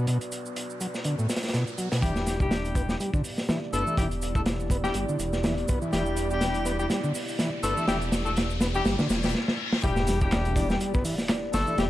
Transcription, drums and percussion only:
0.07 closed hi-hat, shaker
0.21 closed hi-hat, shaker
0.32 closed hi-hat, shaker
0.46 shaker
0.56 closed hi-hat, shaker
0.70 shaker
0.81 closed hi-hat, shaker
0.94 snare, shaker
1.04 closed hi-hat, shaker
1.19 shaker
1.29 snare, closed hi-hat, shaker
1.36 snare, closed hi-hat
1.43 snare, closed hi-hat, shaker
1.48 snare, closed hi-hat
1.53 snare, closed hi-hat, shaker
1.67 closed hi-hat, shaker
1.78 closed hi-hat, shaker
1.92 snare, closed hi-hat, shaker
2.02 kick, closed hi-hat, shaker
2.16 snare, shaker
2.27 snare, closed hi-hat, shaker
2.40 kick, shaker
2.51 snare, closed hi-hat, shaker
2.65 closed hi-hat, shaker
2.75 kick, closed hi-hat, shaker
2.89 snare, shaker
3.00 closed hi-hat, shaker
3.14 kick, shaker
3.24 open hi-hat, shaker
3.38 snare, shaker
3.49 snare, closed hi-hat, shaker
3.73 closed hi-hat, shaker
3.87 shaker
3.97 kick, closed hi-hat, shaker
4.11 closed hi-hat, shaker
4.22 closed hi-hat, shaker
4.35 kick, shaker
4.46 snare, closed hi-hat, shaker
4.60 shaker
4.70 kick, closed hi-hat, shaker
4.84 snare, shaker
4.94 closed hi-hat, shaker
5.09 shaker
5.19 closed hi-hat, shaker
5.33 snare, shaker
5.44 snare, closed hi-hat, shaker
5.58 closed hi-hat
5.68 kick, closed hi-hat, shaker
5.82 shaker
5.93 snare, closed hi-hat, shaker
6.06 shaker
6.17 closed hi-hat, shaker
6.30 shaker
6.41 snare, closed hi-hat, shaker
6.54 closed hi-hat, shaker
6.66 closed hi-hat, shaker
6.79 shaker
6.90 snare, closed hi-hat, shaker
7.04 shaker
7.15 open hi-hat, shaker
7.28 shaker
7.39 snare, closed hi-hat, shaker
7.63 closed hi-hat, shaker
7.77 shaker
7.88 snare, closed hi-hat, shaker
8.02 closed hi-hat, shaker
8.12 snare, closed hi-hat, shaker
8.26 shaker
8.37 snare, closed hi-hat, shaker
8.50 shaker
8.61 snare, closed hi-hat, shaker
8.74 shaker
8.85 snare, closed hi-hat, shaker
8.99 snare, shaker
9.10 snare, closed hi-hat, shaker
9.23 snare, closed hi-hat, shaker
9.29 closed hi-hat
9.35 snare
9.48 snare
9.73 snare
9.83 kick, closed hi-hat, shaker
9.96 snare, shaker
10.07 snare, closed hi-hat, open hi-hat, shaker
10.21 kick, shaker
10.32 snare, clap, closed hi-hat, shaker
10.45 closed hi-hat, shaker
10.56 kick, closed hi-hat, open hi-hat, shaker
10.70 snare, shaker
10.81 closed hi-hat, shaker
10.94 kick, shaker
11.05 open hi-hat, shaker
11.18 snare, shaker
11.29 snare, clap, closed hi-hat, shaker
11.53 snare, closed hi-hat, open hi-hat, shaker
11.67 shaker
11.78 snare, closed hi-hat, shaker

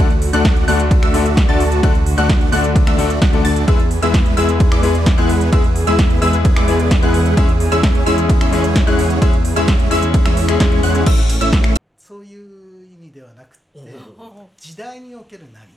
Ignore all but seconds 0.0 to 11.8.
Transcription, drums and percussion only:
0.10 closed hi-hat
0.22 open hi-hat
0.33 closed hi-hat
0.45 kick, snare, closed hi-hat, ride
0.57 closed hi-hat
0.68 open hi-hat
0.80 closed hi-hat
0.91 kick, closed hi-hat, ride
1.03 finger snap, closed hi-hat
1.14 open hi-hat
1.26 closed hi-hat
1.37 kick, snare, closed hi-hat, ride
1.49 closed hi-hat
1.60 open hi-hat
1.72 closed hi-hat
1.83 kick, closed hi-hat, ride
1.95 closed hi-hat
2.06 open hi-hat
2.18 closed hi-hat
2.29 kick, snare, closed hi-hat, ride
2.41 closed hi-hat
2.52 open hi-hat
2.64 closed hi-hat
2.76 kick, closed hi-hat, ride
2.87 finger snap, snare, closed hi-hat
2.99 open hi-hat
3.10 closed hi-hat
3.22 kick, snare, closed hi-hat, ride
3.33 closed hi-hat
3.45 open hi-hat
3.56 closed hi-hat
3.68 kick, closed hi-hat, ride
3.79 closed hi-hat
3.91 open hi-hat
4.02 closed hi-hat
4.14 kick, snare, closed hi-hat, ride
4.26 closed hi-hat
4.37 open hi-hat
4.49 closed hi-hat
4.60 kick, closed hi-hat, ride
4.72 finger snap, closed hi-hat
4.83 open hi-hat
4.95 closed hi-hat
5.06 kick, snare, closed hi-hat, ride
5.18 closed hi-hat
5.29 open hi-hat
5.41 closed hi-hat
5.53 kick, closed hi-hat, ride
5.64 closed hi-hat
5.76 open hi-hat
5.87 closed hi-hat
5.99 kick, snare, closed hi-hat, ride
6.10 closed hi-hat
6.22 open hi-hat
6.33 closed hi-hat
6.45 kick, closed hi-hat, ride
6.56 finger snap, snare, closed hi-hat
6.68 open hi-hat
6.80 closed hi-hat
6.91 kick, snare, closed hi-hat, ride
7.03 closed hi-hat
7.14 open hi-hat
7.26 closed hi-hat
7.37 kick, closed hi-hat, ride
7.49 closed hi-hat
7.60 open hi-hat
7.72 closed hi-hat
7.83 kick, snare, closed hi-hat, ride
7.95 closed hi-hat
8.06 open hi-hat
8.18 closed hi-hat
8.29 kick, closed hi-hat, ride
8.41 finger snap, closed hi-hat
8.53 open hi-hat
8.64 closed hi-hat
8.76 kick, snare, closed hi-hat, ride
8.87 closed hi-hat
8.99 open hi-hat
9.10 closed hi-hat
9.22 kick, closed hi-hat, ride
9.33 closed hi-hat
9.45 open hi-hat
9.56 closed hi-hat
9.68 kick, snare, closed hi-hat, ride
9.79 closed hi-hat
9.91 open hi-hat
10.03 closed hi-hat
10.14 kick, closed hi-hat, ride
10.26 finger snap, snare, closed hi-hat
10.37 open hi-hat
10.49 finger snap, closed hi-hat
10.60 kick, snare, closed hi-hat, ride
10.72 closed hi-hat
10.83 open hi-hat
10.95 closed hi-hat
11.06 kick, closed hi-hat, crash, ride
11.18 closed hi-hat
11.29 open hi-hat, ride
11.41 closed hi-hat
11.53 kick, snare, closed hi-hat, ride
11.64 finger snap, closed hi-hat

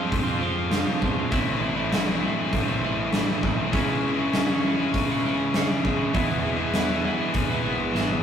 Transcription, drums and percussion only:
0.12 kick, open hi-hat
0.71 snare, open hi-hat
1.02 kick
1.32 kick, open hi-hat
1.93 snare, open hi-hat
2.53 kick, open hi-hat
3.13 snare, open hi-hat
3.43 kick
3.73 kick, open hi-hat
4.33 snare, open hi-hat
4.94 kick, open hi-hat
5.54 snare, open hi-hat
5.85 kick
6.15 kick, open hi-hat
6.74 snare, open hi-hat
7.34 kick, open hi-hat
7.95 snare
8.09 high tom

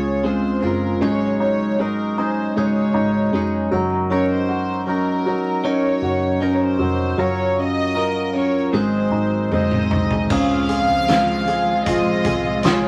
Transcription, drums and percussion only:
9.52 high tom
9.71 mid tom
9.91 mid tom
10.11 floor tom
10.30 kick, crash
10.69 closed hi-hat
11.08 snare, closed hi-hat
11.47 closed hi-hat
11.86 kick, closed hi-hat
12.25 kick, closed hi-hat
12.63 snare, closed hi-hat

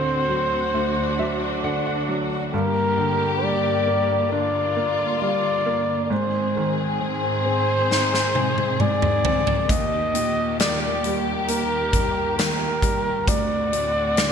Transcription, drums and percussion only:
7.91 snare
8.14 snare
8.35 high tom
8.58 high tom
8.80 mid tom
9.02 mid tom
9.25 floor tom
9.47 floor tom
9.69 kick, closed hi-hat
10.15 closed hi-hat
10.60 snare, closed hi-hat
11.04 closed hi-hat
11.48 closed hi-hat
11.93 kick, closed hi-hat
12.39 snare, closed hi-hat
12.82 kick, closed hi-hat
13.28 kick, closed hi-hat
13.73 closed hi-hat
14.17 snare, closed hi-hat

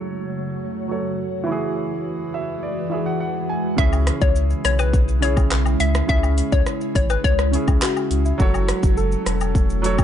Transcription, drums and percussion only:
3.78 kick, shaker
3.93 high woodblock, shaker
4.07 cross-stick, closed hi-hat, cabasa, shaker
4.21 kick, shaker
4.36 shaker
4.50 shaker
4.65 cross-stick, closed hi-hat, cabasa, shaker
4.79 high woodblock, shaker
4.93 kick, shaker
5.08 shaker
5.23 closed hi-hat, cabasa, shaker
5.37 kick, high woodblock, shaker
5.51 cross-stick, clap, shaker
5.66 high woodblock, shaker
5.80 closed hi-hat, cabasa, shaker
5.95 cross-stick, shaker
6.09 kick, shaker
6.23 high woodblock, shaker
6.38 closed hi-hat, cabasa, shaker
6.52 kick, shaker
6.66 cross-stick, shaker
6.81 shaker
6.95 kick, closed hi-hat, cabasa, shaker
7.10 high woodblock, shaker
7.24 kick, shaker
7.39 cross-stick, shaker
7.53 closed hi-hat, cabasa, shaker
7.68 kick, high woodblock, shaker
7.82 cross-stick, clap, shaker
7.97 high woodblock, shaker
8.11 closed hi-hat, cabasa, shaker
8.25 shaker
8.40 kick, shaker
8.54 high woodblock, shaker
8.68 cross-stick, closed hi-hat, cabasa, shaker
8.83 kick, shaker
8.97 shaker
9.12 shaker
9.26 cross-stick, closed hi-hat, cabasa, shaker
9.41 high woodblock, shaker
9.55 kick, shaker
9.70 shaker
9.84 closed hi-hat, cabasa, shaker
9.98 kick, high woodblock, shaker

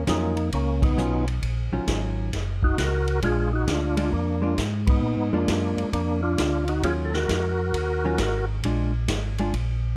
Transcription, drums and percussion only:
0.07 kick, snare, hi-hat pedal, ride
0.37 ride
0.52 kick, ride
0.82 kick, ride
0.98 hi-hat pedal
1.28 ride
1.42 kick, ride
1.87 kick, snare, hi-hat pedal, ride
2.33 kick, snare, ride
2.63 kick
2.78 kick, snare, hi-hat pedal, ride
3.08 ride
3.22 kick, ride
3.67 kick, snare, hi-hat pedal, ride
3.97 ride
4.12 kick
4.58 kick, snare, hi-hat pedal, ride
4.87 kick, ride
5.48 kick, snare, hi-hat pedal, ride
5.78 ride
5.93 kick, ride
6.38 kick, snare, hi-hat pedal, ride
6.68 ride
6.83 kick, ride
7.14 snare
7.29 kick, snare, hi-hat pedal, ride
7.74 kick, ride
8.18 kick, snare, hi-hat pedal, ride
8.63 kick, ride
9.08 kick, snare, hi-hat pedal, ride
9.38 ride
9.54 kick, ride

